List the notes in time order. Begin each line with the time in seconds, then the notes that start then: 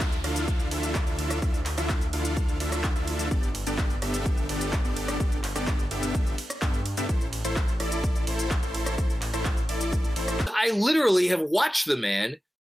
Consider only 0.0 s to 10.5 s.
Already playing: D2 D4 E4 F4 A4 E5, downlifter
0.01 kick, clap, closed hi-hat, shaker
0.12 closed hi-hat, shaker
0.24 D2 D4 E4 F4 A4 F5, cross-stick, open hi-hat, ride
0.36 closed hi-hat, shaker
0.48 kick, closed hi-hat, shaker
0.60 closed hi-hat, shaker
0.71 D2 D4 E4 F4 A4 E5, open hi-hat, ride
0.83 closed hi-hat, shaker
0.95 kick, clap, closed hi-hat, shaker
1.07 D2 D4 E4 F4 A4 E5, closed hi-hat, shaker
1.19 open hi-hat, ride
1.30 cross-stick, closed hi-hat, shaker
1.42 D2 D4 E4 F4 A4 E5, kick, closed hi-hat, shaker
1.54 closed hi-hat, shaker
1.66 clap, open hi-hat, ride
1.78 D2 D4 E4 F4 A4 E5, cross-stick, closed hi-hat, shaker
1.89 kick, clap, closed hi-hat, shaker
2.01 closed hi-hat, shaker
2.13 D2 D4 E4 F4 A4 F5, open hi-hat, ride
2.25 closed hi-hat, shaker
2.37 kick, closed hi-hat, shaker
2.48 closed hi-hat, shaker
2.60 D2 D4 E4 F4 A4 E5, open hi-hat, ride
2.72 cross-stick, closed hi-hat, shaker
2.84 kick, clap, closed hi-hat, shaker
2.96 D2 D4 E4 F4 A4 E5, closed hi-hat, shaker
3.08 open hi-hat, ride
3.19 closed hi-hat, shaker
3.31 G1 B3 D4 G4 A4 D5, kick, closed hi-hat, shaker
3.43 closed hi-hat, shaker
3.55 open hi-hat, ride
3.67 G1 B3 D4 G4 A4 D5, closed hi-hat, shaker
3.78 kick, clap, closed hi-hat, shaker
3.90 closed hi-hat, shaker
4.02 G1 B3 D4 G4 A4 E5, cross-stick, open hi-hat, ride
4.14 closed hi-hat, shaker
4.26 kick, closed hi-hat, shaker
4.38 closed hi-hat, shaker
4.49 G1 B3 D4 G4 A4 D5, open hi-hat, ride
4.61 closed hi-hat, shaker
4.73 kick, clap, closed hi-hat, shaker
4.85 G1 B3 D4 G4 A4 D5, closed hi-hat, shaker
4.96 open hi-hat, ride
5.08 cross-stick, closed hi-hat, shaker
5.20 G1 B3 D4 G4 A4 D5, kick, closed hi-hat, shaker
5.32 closed hi-hat, shaker
5.44 clap, open hi-hat, ride
5.56 G1 B3 D4 G4 A4 D5, cross-stick, closed hi-hat, shaker
5.67 kick, clap, closed hi-hat, shaker
5.79 closed hi-hat, shaker
5.91 G1 B3 D4 G4 A4 E5, open hi-hat, ride
6.03 closed hi-hat, shaker
6.15 kick, closed hi-hat, shaker
6.26 closed hi-hat, shaker
6.38 open hi-hat, ride
6.50 cross-stick, closed hi-hat, shaker
6.62 G2 B3 D4 G4 A4 E5, kick, clap, closed hi-hat, shaker
6.74 closed hi-hat, shaker
6.86 open hi-hat, ride
6.97 G2 B3 D4 G4 A4 E5, closed hi-hat, shaker
7.09 A1 E4 A4 C5, kick, closed hi-hat, shaker
7.21 closed hi-hat, shaker
7.33 open hi-hat, ride
7.45 A1 E4 A4 C5, closed hi-hat, shaker
7.56 kick, clap, closed hi-hat, shaker
7.68 closed hi-hat, shaker
7.80 A1 E4 A4 D5, cross-stick, open hi-hat, ride
7.92 closed hi-hat, shaker
8.04 kick, closed hi-hat, shaker
8.15 closed hi-hat, shaker
8.27 A1 E4 A4 C5, open hi-hat, ride
8.39 closed hi-hat, shaker
8.51 kick, clap, closed hi-hat, shaker
8.63 A1 E4 A4 C5, closed hi-hat, shaker
8.74 open hi-hat, ride
8.86 cross-stick, closed hi-hat, shaker
8.98 A1 E4 A4 C5, kick, closed hi-hat, shaker
9.10 closed hi-hat, shaker
9.22 clap, open hi-hat, ride
9.34 A1 E4 A4 C5, cross-stick, closed hi-hat, shaker
9.45 kick, clap, closed hi-hat, shaker
9.57 closed hi-hat, shaker
9.69 A1 E4 A4 D5, open hi-hat, ride
9.81 closed hi-hat, shaker
9.93 kick, closed hi-hat, shaker
10.04 closed hi-hat, shaker
10.16 A1 E4 A4 C5, open hi-hat, ride
10.28 cross-stick, closed hi-hat, shaker
10.40 kick, clap, closed hi-hat, shaker